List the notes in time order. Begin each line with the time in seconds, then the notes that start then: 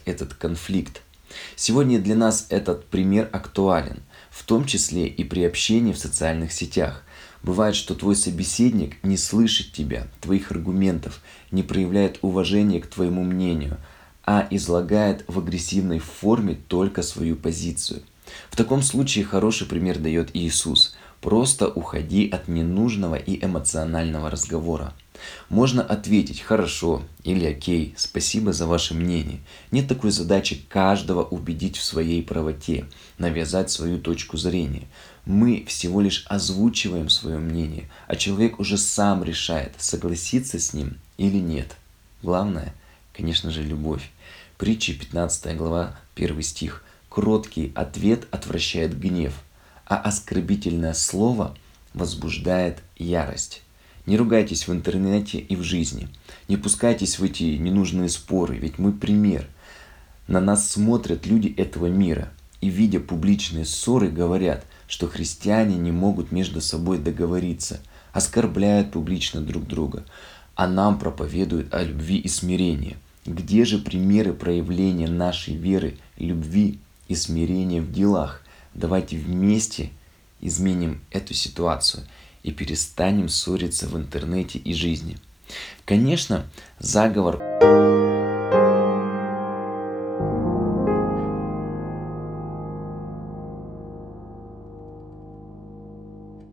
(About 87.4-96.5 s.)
Already playing: G#2 D#3 C5 D#5 F5
87.61 G#2 G4 A#4
88.52 G3 G#4 C5
90.20 G#1
90.32 D#2
90.43 F3
90.55 G#3
90.66 A#3
90.77 C4
90.87 G#4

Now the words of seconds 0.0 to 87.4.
этот конфликт. Сегодня для нас этот пример актуален, в том числе и при общении в социальных сетях. Бывает, что твой собеседник не слышит тебя, твоих аргументов, не проявляет уважения к твоему мнению, а излагает в агрессивной форме только свою позицию. В таком случае хороший пример дает Иисус. Просто уходи от ненужного и эмоционального разговора. Можно ответить «хорошо» или «окей, спасибо за ваше мнение». Нет такой задачи каждого убедить в своей правоте, навязать свою точку зрения. Мы всего лишь озвучиваем свое мнение, а человек уже сам решает, согласиться с ним или нет. Главное, конечно же, любовь. Притчи 15 глава 1 стих. Кроткий ответ отвращает гнев, а оскорбительное слово возбуждает ярость. Не ругайтесь в интернете и в жизни. Не пускайтесь в эти ненужные споры, ведь мы пример. На нас смотрят люди этого мира и, видя публичные ссоры, говорят, что христиане не могут между собой договориться, оскорбляют публично друг друга, а нам проповедуют о любви и смирении. Где же примеры проявления нашей веры, любви и смирения в делах? Давайте вместе изменим эту ситуацию– и перестанем ссориться в интернете и жизни. Конечно, заговор